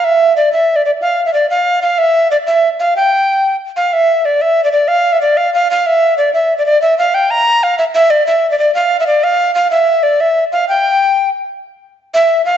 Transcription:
0.04 E5
0.37 D5
0.53 E5
0.76 D5
0.85 D5
1.01 F5
1.26 E5
1.34 D5
1.50 F5
1.82 F5
1.98 E5
2.31 D5
2.47 E5
2.80 F5
2.96 G5
3.77 F5
3.93 E5
4.25 D5
4.42 E5
4.64 D5
4.72 D5
4.88 F5
5.13 E5
5.21 D5
5.37 F5
5.54 F5
5.71 F5
5.86 E5
6.18 D5
6.34 E5
6.58 D5
6.66 D5
6.82 E5
6.98 F5
7.14 G5
7.31 A#5
7.63 F5
7.78 E5
7.95 E5
8.10 D5
8.27 E5
8.51 D5
8.59 D5
8.75 F5
9.00 E5
9.07 D5
9.24 F5
9.55 F5
9.71 E5
10.03 D5
10.21 E5
10.52 F5
10.69 G5
12.14 E5
12.45 F5

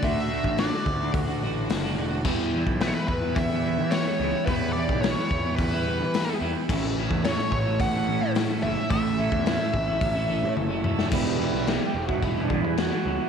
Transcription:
Already playing: D4 A4 F#5
0.02 D2 D3 A3 D4 F#4 E5 C#6, kick, open hi-hat
0.29 D3 A3 D4 F#4
0.44 A1, kick
0.57 D3 A3 D4 F#4 D5, snare, open hi-hat
0.72 A3 D4 F#4
0.86 D2, muted clean electric guitar stroke, kick
0.99 A3 D4 F#4
1.14 D2, kick, open hi-hat
1.27 A3 D4 F#4
1.41 A1 D3 A3 D4 F#4
1.70 F#1, snare, open hi-hat
1.84 A3 D4 F#4
1.96 E1 D3 A3 D4 F#4
2.11 A3 D4 F#4
2.24 E2 E3 G3 B3 E4 B4 E5 G5 E6, kick, crash
2.52 E3 G3 B3 E4
2.66 B1, kick
2.80 E3 G3 B3 E4 B4, snare, open hi-hat
2.88 C#5
2.94 G3 B3 E4 B4
3.08 E2 B4, muted clean electric guitar stroke, kick
3.22 G3 B3 E4
3.35 E2 E5, kick, open hi-hat
3.50 G3 B3 E4
3.63 E3 G3 B3 E4
3.78 E3
3.91 C#5, snare, open hi-hat
4.05 G3 B3 E4
4.20 C#2 E3 G3 B3 E4
4.32 G3 B3 E4
4.46 E2 E3 G3 B3 E4 B4 B5, kick, open hi-hat
4.73 E3 G3 B3 D5
4.77 E4
4.89 B1, kick
5.01 E3 G3 B3 E4 C#5, snare, open hi-hat
5.17 G3 B3 E4
5.31 E2, muted clean electric guitar stroke, kick
5.44 G3 B3 E4
5.56 E2 B4, kick, open hi-hat
5.71 G3 B3 E4
5.85 E3 G3 B3 E4
6.00 E3
6.14 snare, open hi-hat
6.26 G3 B3 E4
6.40 E2 E3 G3 B3 E4
6.55 G3 B3 E4
6.69 A1 A2 E3 A3 C#4 E4 C#5 A5 E6, kick, crash
6.97 E3 A3 C#4 E4
7.10 E2, kick
7.24 A2 E3 A3 C#4 E4 C#5, snare, open hi-hat
7.38 A3 C#4 E4
7.52 A1 C#5, muted clean electric guitar stroke, kick
7.65 A3 C#4 E4
7.80 A1 F#5, kick, open hi-hat
7.93 A3 C#4 E4
8.07 E3 A3 C#4 E4
8.21 A2
8.35 snare, open hi-hat
8.49 A3 C#4 E4
8.62 F#1 E3 A3 C#4 E4 E5
8.75 A3 C#4 E4
8.90 A1 A2 E3 A3 C#4 E4 E5, kick, open hi-hat
9.17 E3 A3 C#4 E4
9.32 E2, kick
9.45 A2 E3 A3 C#4 E4, snare, open hi-hat
9.59 A3 C#4 E4
9.74 A1, muted clean electric guitar stroke, kick
9.86 A3 C#4 E4
10.01 A1, kick, open hi-hat
10.14 A3 C#4 E4
10.28 E3 A3 C#4 E4
10.43 A2
10.57 F#1, high tom
10.69 A3 C#4 E4
10.83 E1 E3 A3 C#4 E4, mid tom
10.96 A3 C#4 E4, snare
11.11 E1 E3 G3 B3 E4, kick, crash
11.38 E3 G3 B3 E4
11.53 B1, snare
11.66 E3 G3 B3 E4, snare, crash
11.80 G3 B3 E4
11.87 G4
11.94 E1, muted clean electric guitar stroke
12.06 B3 E4 F#4, kick
12.11 G3
12.22 E1 E4, kick, crash
12.36 G3 B3 E4
12.43 D4
12.49 E3 G3 B3 E4, kick
12.61 E2 E4
12.77 F#4, snare, crash
12.91 G3 B3 E4
13.05 C#2 E3 G3 B3 E4
13.19 G3 B3 E4

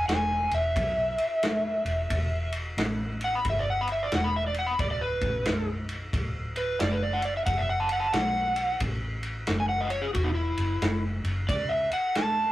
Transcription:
0.08 E1 G#5, snare, ride
0.51 E1 E5, ride
0.76 B1, kick, ride
1.18 ride
1.43 snare, ride
1.85 E1, ride
2.10 E1, kick, ride
2.52 ride
2.77 A1, snare, ride
3.21 F#5, ride
3.35 B5
3.45 G1, kick, ride
3.50 E5
3.59 D5
3.70 F#5
3.81 B5
3.87 ride
3.92 E5
4.03 D5
4.12 E1 F#5, snare, ride
4.24 B5
4.36 E5
4.47 D5
4.54 ride
4.59 F#5
4.67 B5
4.79 D1 D5, kick, ride
4.91 D5
5.01 B4
5.21 A1, kick, ride
5.46 B0, snare, ride
5.89 ride
6.13 D1, kick, ride
6.56 B4, ride
6.79 F#1 D5, snare, ride
6.92 B4
7.03 D5
7.13 F#5
7.22 D5, ride
7.37 E5
7.46 F#1 F#5, kick, ride
7.58 E5
7.69 F#5
7.80 A5
7.89 F#5, ride
8.00 A5
8.13 B1 F#5, snare, ride
8.56 ride
8.80 A1, kick, ride
9.23 ride
9.47 F#1, snare, ride
9.60 G#5
9.69 F#5
9.81 D#5
9.90 C#5, ride
10.02 G#4
10.14 E1 F#4, kick, ride
10.24 D#4
10.35 E4
10.57 F#1, ride
10.82 F#1, snare, ride
11.24 F#1, ride
11.49 C#2 D5, kick, ride
11.69 E5
11.92 F#5, ride
12.15 A5, snare, ride

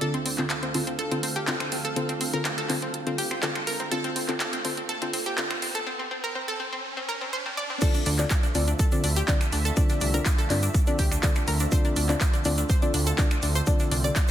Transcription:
Already playing: D3 C4
0.01 D2 D3 C4 F4 A4 F5, closed hi-hat, riser
0.14 C4, closed hi-hat
0.26 C4, open hi-hat
0.38 D3 C4 F4 A4, clap, closed hi-hat
0.50 A4, clap, closed hi-hat
0.63 C4, closed hi-hat
0.74 D3 C4 F4 A4, open hi-hat
0.87 C4, closed hi-hat
0.99 A4, closed hi-hat
1.12 D3 C4 F4 A4, closed hi-hat
1.23 C4, open hi-hat
1.36 G4, closed hi-hat
1.47 D3 C4 F4 A4, clap, closed hi-hat
1.60 C4, finger snap, closed hi-hat
1.72 C4, open hi-hat
1.85 A4, closed hi-hat
1.96 D3 C4 F4 A4, closed hi-hat
2.09 C4, closed hi-hat
2.21 C4, open hi-hat
2.33 D3 C4 F4 A4 A#4, closed hi-hat
2.45 C4, finger snap, clap, closed hi-hat
2.58 A4, closed hi-hat
2.69 D3 C4 F4 A4, clap, open hi-hat
2.82 C4, closed hi-hat
2.94 closed hi-hat
3.07 D3 C4 F4 A4, closed hi-hat
3.18 G4, open hi-hat
3.31 C4, finger snap, closed hi-hat
3.43 D3 C4 F4 A4, clap, closed hi-hat
3.55 C4, finger snap, closed hi-hat
3.67 A#4, open hi-hat
3.80 C4, closed hi-hat
3.91 D3 C4 F4 A4, closed hi-hat
4.04 C4, closed hi-hat
4.16 C4, open hi-hat
4.28 D3 C4 F4 A4, clap, closed hi-hat
4.40 A4, clap, closed hi-hat
4.53 C4, closed hi-hat
4.65 D3 C4 F4 A4, open hi-hat
4.77 C4, closed hi-hat
4.89 A4, closed hi-hat
5.02 D3 C4 F4 A4, closed hi-hat
5.13 C4, open hi-hat
5.26 G4, closed hi-hat
5.38 D3 C4 F4 A4, clap, closed hi-hat
5.51 C4, finger snap, closed hi-hat
5.62 C4, open hi-hat
5.75 A4, closed hi-hat
5.87 C4
5.99 C4
6.11 C4
6.24 A#4
6.35 C4
6.48 A4
6.60 C4
6.73 C4
6.97 C4
7.09 A#4
7.21 C4
7.33 C5
7.46 C4
7.57 D5
7.70 C4
7.81 D3 A3 C4 D4 F4 A4 D5 E5, kick, closed hi-hat, crash, shaker
7.94 D4, closed hi-hat, shaker
8.06 D2 D4, open hi-hat, shaker
8.19 D3 C4 D4 F4 A4 D5, clap, closed hi-hat, shaker
8.30 A4, kick, snare, clap, closed hi-hat, shaker
8.43 D4, snare, closed hi-hat, shaker
8.55 D2 D3 C4 D4 F4 A4 D5, open hi-hat, shaker
8.68 D4, closed hi-hat, shaker
8.79 A4, kick, closed hi-hat, shaker
8.92 D3 C4 D4 F4 A4 D5, closed hi-hat, shaker
9.04 D2 D4, open hi-hat, shaker
9.16 G4, closed hi-hat, shaker
9.27 D3 C4 D4 F4 A4 D5, kick, snare, clap, closed hi-hat, shaker
9.41 D4, finger snap, closed hi-hat, shaker
9.52 D2 D4, open hi-hat, shaker
9.65 A4, closed hi-hat, shaker
9.77 D3 C4 D4 F4 A4 D5, kick, closed hi-hat, shaker
9.89 D4, snare, closed hi-hat, shaker
10.01 C2 D4, open hi-hat, shaker
10.14 D3 C4 D4 F4 A4 A#4 D5, closed hi-hat, shaker
10.26 D4, finger snap, kick, snare, clap, closed hi-hat, shaker
10.38 A4, closed hi-hat, shaker
10.50 G2 D3 C4 D4 F4 A4 D5, clap, open hi-hat, shaker
10.63 D4, closed hi-hat, shaker
10.74 kick, closed hi-hat, shaker
10.87 D3 C4 D4 F4 A4 D5, closed hi-hat, shaker
10.99 D2 G4, kick, open hi-hat, shaker
11.12 D4, finger snap, closed hi-hat, shaker
11.23 D3 C4 D4 F4 A4 D5, kick, snare, clap, closed hi-hat, shaker
11.35 D4, finger snap, closed hi-hat, shaker
11.47 D2 A#4, open hi-hat, shaker
11.60 D4, closed hi-hat, shaker
11.72 D3 C4 D4 F4 A4 C5 D5, kick, closed hi-hat, shaker
11.85 D4, closed hi-hat, shaker
11.96 D2 D4, open hi-hat, shaker
12.09 D3 C4 D4 F4 A4 D5, clap, closed hi-hat, shaker
12.21 C5, kick, snare, clap, closed hi-hat, shaker
12.33 D4, snare, closed hi-hat, shaker
12.44 D2 D3 C4 D4 F4 A4 D5, open hi-hat, shaker
12.58 D4, closed hi-hat, shaker
12.69 C5, kick, closed hi-hat, shaker
12.82 D3 C4 D4 F4 A4 D5, closed hi-hat, shaker
12.94 D2 D4, open hi-hat, shaker
13.06 A4, closed hi-hat, shaker
13.18 D3 C4 D4 F4 A4 D5, kick, snare, clap, closed hi-hat, shaker
13.31 D4, finger snap, closed hi-hat, shaker
13.42 D2 D4, open hi-hat, shaker
13.55 C5, closed hi-hat, shaker
13.66 D3 C4 D4 F4 A4 D5, kick, closed hi-hat, shaker
13.79 D4, snare, closed hi-hat, shaker
13.91 C2 D4, open hi-hat, shaker
14.04 D3 C4 D4 F4 A4 D5, closed hi-hat, shaker
14.16 D4, finger snap, kick, snare, clap, closed hi-hat, shaker
14.27 shaker

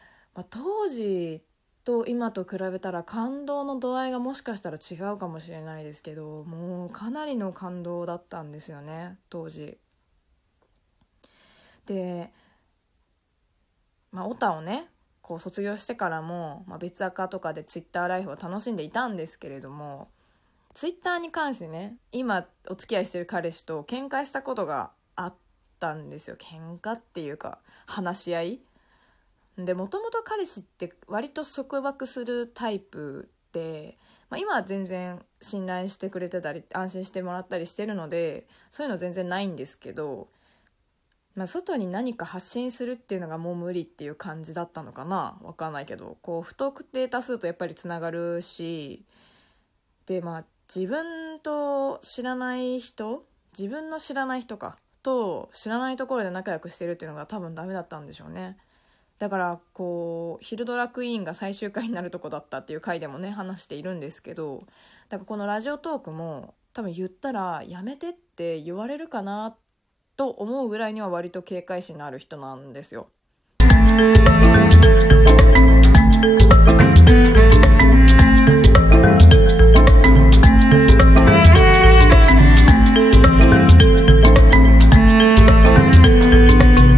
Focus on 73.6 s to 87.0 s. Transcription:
Already playing: B3
73.70 A1 A3, kick, closed hi-hat, shaker
73.88 shaker
73.99 A4
74.15 A1, closed hi-hat, djembe bass, shaker
74.26 E3, kick, cross-stick, closed hi-hat, low conga, shaker
74.41 A3 C4 E4 A4, djembe tone, shaker
74.45 C5
74.54 G3, djembe bass
74.71 E2, closed hi-hat, shaker
74.82 A4, kick, closed hi-hat, shaker
75.00 shaker
75.10 A1 A4, low conga
75.26 A3 C4 D4 E4 A4, closed hi-hat, djembe tone, shaker
75.30 C5
75.38 kick, cross-stick, closed hi-hat, shaker
75.55 A1 C4, closed hi-hat, djembe slap, shaker
75.67 djembe tone
75.83 closed hi-hat, djembe slap, shaker
75.95 A1 A3, kick, closed hi-hat, low conga, shaker
76.13 shaker
76.23 A4
76.39 A1, closed hi-hat, djembe bass, shaker
76.51 E3, kick, cross-stick, closed hi-hat, shaker
76.67 A3 C4 E4 A4 C5, shaker
76.79 G3 C4, low conga, djembe bass
76.95 E2, closed hi-hat, djembe slap, shaker
77.07 B3 A4, kick, closed hi-hat, shaker
77.25 djembe slap, shaker
77.35 A1 A3 A4, djembe tone
77.52 D4, closed hi-hat, djembe bass, shaker
77.63 kick, cross-stick, closed hi-hat, low conga, shaker
77.80 A1 C4, closed hi-hat, djembe tone, shaker
77.91 C4, djembe tone
78.08 closed hi-hat, djembe slap, shaker
78.19 A1 A3, kick, closed hi-hat, shaker
78.37 shaker
78.47 A4, low conga
78.64 A1, closed hi-hat, djembe bass, shaker
78.75 E3, kick, cross-stick, closed hi-hat, shaker
78.90 A3 C4 E4 A4 C5, djembe tone, shaker
79.03 G3, djembe bass
79.20 E2, closed hi-hat, shaker
79.31 A4, kick, closed hi-hat, low conga, shaker
79.49 shaker
79.59 A1 A4
79.74 A3 C4 D4 E4 A4, closed hi-hat, djembe tone, shaker
79.79 C5
79.87 kick, cross-stick, closed hi-hat, shaker
80.04 A1 C4, closed hi-hat, djembe slap, shaker
80.15 djembe tone, low conga
80.32 closed hi-hat, djembe slap, shaker
80.43 A1 A3 C4, kick, closed hi-hat, shaker
80.61 shaker
80.71 A4, low conga
80.88 A1, closed hi-hat, djembe bass, shaker
80.99 E3, kick, cross-stick, closed hi-hat, shaker
81.15 A3 C4 E4 A4 C5, shaker
81.27 G3 E4, djembe bass
81.44 E2, closed hi-hat, djembe slap, shaker
81.55 F#4 A4, kick, closed hi-hat, low conga, shaker
81.73 djembe slap, shaker
81.83 A1 A4, djembe tone
82.00 D4, closed hi-hat, djembe bass, shaker
82.10 E4, kick, cross-stick, closed hi-hat, shaker
82.28 A1 C4, closed hi-hat, djembe tone, shaker
82.34 E4
82.38 D4, djembe tone, low conga
82.57 closed hi-hat, djembe slap, shaker
82.67 A1 A3 C4, kick, closed hi-hat, shaker
82.86 shaker
82.96 A4
83.13 A1, closed hi-hat, djembe bass, shaker
83.24 E3, kick, cross-stick, closed hi-hat, low conga, shaker
83.39 A3 C4 E4 A4 C5, djembe tone, shaker
83.51 G3, djembe bass
83.69 E2, closed hi-hat, shaker
83.80 A4, kick, closed hi-hat, shaker
83.97 shaker
84.08 A1 A4, low conga
84.23 A3 C4 D4 E4 A4 C5, closed hi-hat, djembe tone, shaker
84.36 kick, cross-stick, closed hi-hat, shaker
84.52 A1 C4, closed hi-hat, djembe slap, shaker
84.63 djembe tone
84.80 closed hi-hat, djembe slap, shaker
84.92 A1 A3, kick, closed hi-hat, low conga, shaker
85.10 shaker
85.20 A4
85.37 A1, closed hi-hat, djembe bass, shaker
85.48 E3, kick, cross-stick, closed hi-hat, shaker
85.64 A3 C4 E4 A4 C5, shaker
85.76 G3 C4, low conga, djembe bass
85.93 E2, closed hi-hat, djembe slap, shaker
86.04 B3 A4, kick, closed hi-hat, shaker
86.21 djembe slap, shaker
86.32 A1 A4, djembe tone
86.49 D4, closed hi-hat, djembe bass, shaker
86.60 kick, cross-stick, closed hi-hat, low conga, shaker
86.76 A1 C3, closed hi-hat, djembe tone, shaker
86.89 djembe tone

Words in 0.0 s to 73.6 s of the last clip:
まあ、当時と今と比べたら感動の度合いがもしかしたら違うかもしれないですけどもうかなりの感動だったんですよね当時。でまあオタをねこう卒業してからも、まあ、別アカとかでツイッターライフを楽しんでいたんですけれどもツイッターに関してね今お付き合いしてる彼氏と喧嘩したことがあったんですよ。喧嘩っていうか話し合い。でもともと彼氏って割と束縛するタイプでまあ、今は全然信頼してくれてたり、安心してもらったりしてるので、そういうの全然ないんですけど、まあ、外に何か発信するっていうのがもう無理っていう感じだったのかな。わかんないけど、こう、不特定多数とやっぱりつながるし、で、まあ、自分と知らない人自分の知らない人か、と知らないところで仲良くしてるっていうのが多分ダメだったんでしょうね。だからこうヒルドラクイーンが最終回になるとこだったっていう回でもね話しているんですけど。だからこのラジオトークも多分言ったらやめてって言われるかなっと思うぐらいには割と警戒心のある人なんですよ。